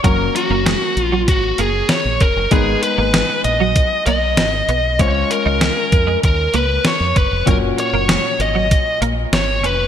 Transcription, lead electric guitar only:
0.04 0.33 A#4 medium
0.36 1.00 F#4 medium
1.00 1.28 F4 medium
1.29 1.61 F#4 medium
1.60 1.92 G#4 medium
1.90 2.22 C#5 medium
2.21 2.52 A#4 medium
2.52 2.83 G#4 medium
2.83 3.41 B4 medium
3.45 4.03 D#5 loud
4.07 5.00 D#5 loud
5.01 5.32 C#5 medium
5.31 6.19 A#4 medium
6.25 6.53 A#4 medium
6.55 6.87 B4 medium
6.87 7.15 C#5 medium
7.17 7.45 B4 medium
7.48 7.56 A#4 medium
7.80 8.41 C#5 medium
8.41 8.98 D#5 medium
9.34 9.65 C#5 medium
9.66 9.88 B4 medium

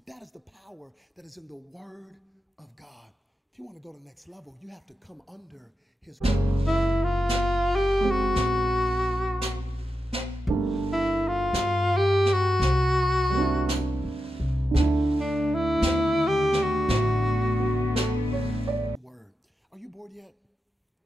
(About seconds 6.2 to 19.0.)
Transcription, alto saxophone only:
6.67 7.05 E4 medium
7.04 7.77 F4 medium
7.75 8.12 G4 medium
8.11 9.71 F#4 medium
10.93 11.29 E4 medium
11.28 11.99 F4 medium
11.97 12.35 G4 medium
12.33 13.97 F#4 medium
15.20 15.56 D4 medium
15.54 16.29 E4 medium
16.28 16.64 G4 medium
16.63 18.24 F#4 medium

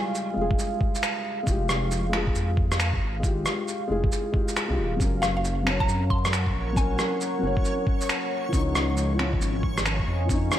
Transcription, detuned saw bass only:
0.37 0.58 F1 loud
1.47 2.12 F1 loud
2.13 2.34 F1 medium
2.35 3.00 F2 loud
3.01 3.44 G#1 medium
3.90 4.11 F1 loud
4.70 4.79 C2 loud
4.78 4.99 D#1 loud
5.00 5.65 F#1 loud
5.66 5.87 F#1 medium
5.88 6.53 F#2 loud
6.54 6.98 A#1 medium
7.43 7.64 F#1 medium
8.53 9.18 C#2 loud
9.19 9.40 C#2 loud
9.41 10.06 G#1 loud
10.07 10.50 F2 medium

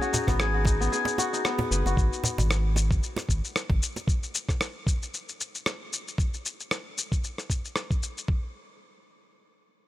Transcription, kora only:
0.00 0.27 B3 medium
0.00 1.49 C#4 medium
0.00 0.19 E4 medium
0.00 0.54 F#4 medium
0.00 0.39 G#4 loud
0.13 0.66 D#4 medium
0.28 0.80 B3 medium
0.39 0.92 G#4 loud
0.54 1.18 F#4 medium
0.66 1.33 D#4 medium
0.80 1.44 B3 medium
0.92 2.29 G#4 loud
1.18 1.85 F#4 medium
1.33 2.95 D#4 medium
1.45 3.31 B3 medium
1.71 2.94 B4 medium
1.86 3.32 F#4 medium

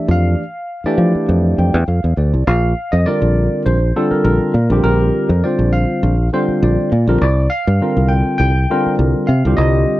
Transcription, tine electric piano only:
0.00 0.42 E3 medium
0.00 0.42 A3 medium
0.00 0.42 D4 medium
0.00 0.42 G4 medium
0.00 0.43 D5 medium
0.11 1.85 F5 medium
0.85 1.77 E3 medium
0.85 1.77 A3 medium
0.85 1.77 D4 medium
0.85 1.77 G4 medium
0.85 1.77 D5 medium
1.59 1.86 G5 medium
1.88 2.16 F5 medium
2.18 2.45 D5 medium
2.47 2.94 F5 loud
2.92 3.07 D#5 medium
3.06 3.76 D3 medium
3.06 3.76 G3 medium
3.06 3.76 C4 medium
3.06 3.76 F4 medium
3.06 3.76 A#4 medium
3.06 3.62 D5 medium
3.66 4.13 C5 medium
3.96 4.53 D3 medium
3.96 4.54 G3 medium
3.96 4.53 C4 medium
3.96 4.53 F4 medium
3.96 4.54 A4 medium
4.11 4.23 A#4 medium
4.24 4.82 A#4 medium
4.71 5.28 D3 medium
4.71 5.29 G3 medium
4.71 5.29 C4 medium
4.71 5.28 F4 medium
4.71 5.29 G4 medium
4.84 5.45 A#4 medium
5.44 6.13 D3 medium
5.44 6.13 G3 medium
5.44 6.13 C4 medium
5.44 6.14 F4 medium
5.44 6.14 C5 medium
5.44 5.71 D5 medium
5.73 6.28 F5 medium
6.33 6.90 D3 medium
6.33 6.91 G3 medium
6.33 6.91 C4 medium
6.33 6.91 F4 medium
6.33 6.91 C5 medium
6.64 7.20 D5 medium
7.09 7.22 D3 medium
7.09 7.22 G3 medium
7.09 7.22 C4 medium
7.09 7.22 F4 medium
7.09 7.22 A#4 medium
7.22 7.49 D5 medium
7.50 8.12 F5 medium
7.81 8.50 D3 medium
7.81 8.51 G3 medium
7.81 8.51 C4 medium
7.81 8.51 F4 medium
7.81 8.51 A#4 medium
8.08 8.37 G5 medium
8.38 8.94 G5 medium
8.70 9.27 D3 medium
8.70 9.28 G3 medium
8.70 9.28 C4 medium
8.70 9.28 F4 medium
8.70 9.28 A#4 medium
9.27 9.58 F5 medium
9.46 10.00 D3 medium
9.46 10.00 G3 medium
9.46 10.00 C4 medium
9.46 10.00 F4 medium
9.46 10.00 G4 medium
9.57 10.00 D#5 loud

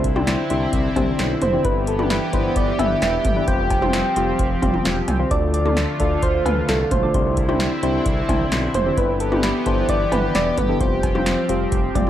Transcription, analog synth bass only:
0.00 0.36 C2 loud
0.50 0.66 C2 loud
0.73 0.89 C2 loud
0.96 1.12 C2 loud
1.19 1.35 B1 loud
1.42 1.58 F1 medium
1.65 2.19 G1 loud
2.33 2.49 G1 loud
2.56 2.72 G1 loud
2.79 2.95 G1 loud
3.02 3.18 E1 loud
3.25 3.41 G1 medium
3.48 4.02 F1 loud
4.17 4.33 F1 loud
4.39 4.55 F1 loud
4.63 4.79 F1 loud
4.85 5.01 E1 loud
5.08 5.24 C2 medium
5.31 5.85 D2 loud
6.00 6.16 D2 loud
6.23 6.39 D2 loud
6.46 6.62 D2 loud
6.69 6.85 C2 loud
6.91 7.07 B1 loud
7.14 7.69 C2 loud
7.83 7.99 C2 loud
8.06 8.22 C2 loud
8.29 8.45 C2 loud
8.52 8.68 B1 loud
8.75 8.91 F1 loud
8.97 9.52 G1 loud
9.66 9.82 G1 loud
9.89 10.05 G1 loud
10.12 10.28 G1 loud
10.35 10.51 E1 loud
10.58 10.74 G1 medium
10.81 11.35 F1 loud
11.49 11.65 F1 loud
11.72 11.88 F1 loud
11.95 12.10 F1 loud

